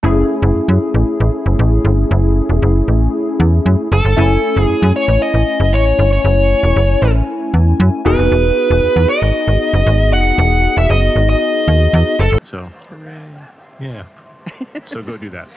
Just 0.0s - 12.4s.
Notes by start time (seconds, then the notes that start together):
0.03 F#1 A3 C#4 E4 G#4
0.42 F#1
0.56 F#2
0.68 F#2
0.94 A1
1.20 A1
1.46 F#1
1.59 A1
1.85 G1
2.11 F#1
2.49 E1
2.62 F#1
2.88 A1
3.40 E2
3.66 F#2
3.92 F#1 A4
4.05 G1
4.16 F#1 A3 C#4 E4 G#5
4.56 F#1 G#4
4.69 F#2
4.82 F#2
4.96 C#5
5.08 A1
5.22 D#5
5.34 A1
5.60 F#1
5.73 A1 C#5
5.99 G1
6.13 C#5
6.25 F#1
6.63 E1
6.76 F#1
7.02 A1
7.54 E2
7.80 F#2
8.05 E1 B3 D#4 F#4 G#4 B4
8.19 F1
8.32 E1
8.70 E1
8.83 E2
8.96 E2
9.09 D#5
9.22 G#1
9.48 G#1
9.73 F#1
9.86 G#1
10.12 F1 F#5
10.38 E1
10.77 E1 E5
10.90 F#1 D#5
11.16 G#1
11.30 D#5
11.68 D#2
11.93 E2
12.19 F#1 A4
12.32 G1